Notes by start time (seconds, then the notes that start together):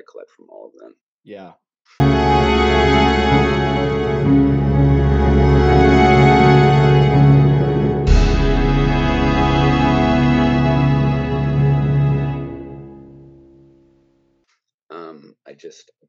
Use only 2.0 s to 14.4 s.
Already playing: C#2 C#3 A3 F#4 G#4 F#5 C#6
2.04 C#3
2.19 C#3
2.25 C#3
2.32 C#3
2.37 C#3
2.46 C#3
2.55 C#3
2.62 C#3
2.70 C#3
2.77 C#3
2.84 C#3
3.01 C#3
3.16 C#3
3.24 C#3
3.32 C#3
3.39 C#3
3.47 C#3
3.54 C#3
3.62 C#3
3.68 C#3
3.79 C#3 C#4
3.91 C#3
3.98 C#3
4.06 C#3
4.13 C#3
4.22 C#3
4.26 C#2 C#3 A3 F#4 G#4 F#5
4.36 C#3
4.44 C#3
4.52 C#3
4.58 C#3
4.67 C#3
4.73 C#3 C#4
4.81 C#3
4.89 C#3
4.97 C#3
5.04 C#3
5.11 C#3
5.18 C#3
5.22 C#3
5.34 C#3
5.42 C#3
5.50 C#3
5.56 C#3
5.64 C#3
5.70 C#3
5.79 C#3
5.87 C#3
5.94 C#3
6.02 C#3
6.09 C#3
6.16 C#3 F#4 F#5
6.24 C#3
6.31 C#3
6.39 C#3
6.46 C#3
6.54 C#3
6.61 C#3
6.68 C#3
6.76 C#3
6.83 C#3
6.90 C#3
6.99 C#3
7.06 C#3
7.12 C#3
7.21 C#3
7.29 C#3
7.37 C#3
7.43 C#3
7.51 C#3
7.59 C#3 C#4
7.67 C#3
7.74 C#3
7.82 C#3
7.89 C#3
7.97 C#3
8.07 C#2 C#3 B3 E4 G#4 E5 C#6 G6, concert bass drum, crash
8.15 C#3
8.21 C#3
8.27 C#3
8.33 C#3
8.39 C#3
8.46 C#3
8.52 C#3
8.58 C#3
8.64 C#3
8.72 C#3
8.78 C#3
8.85 C#3
8.91 C#3
8.97 C#3
9.03 C#3
9.09 C#3
9.15 C#3
9.22 C#3
9.28 C#3
9.34 C#3
9.41 C#3
9.46 C#3
9.53 C#3
9.59 C#3
9.65 C#3
9.71 C#3
9.77 C#3
9.83 C#3
9.90 C#3
9.96 C#3
10.03 C#3
10.09 C#3
10.15 C#3
10.21 C#3
10.27 C#3
10.33 C#3
10.40 C#3
10.46 C#3
10.52 C#3
10.58 C#3
10.64 C#3
10.70 C#3
10.76 C#3
10.83 C#3
10.89 C#3
10.95 C#3
11.01 C#3
11.07 C#3
11.13 C#3
11.19 C#3
11.26 C#3
11.32 C#3
11.38 C#3
11.45 C#3
11.51 C#3
11.57 C#3
11.64 C#3
11.70 C#3
11.76 C#3
11.82 C#3
11.89 C#3
11.95 C#3
12.01 C#3
12.08 C#3
12.14 C#3
12.21 C#3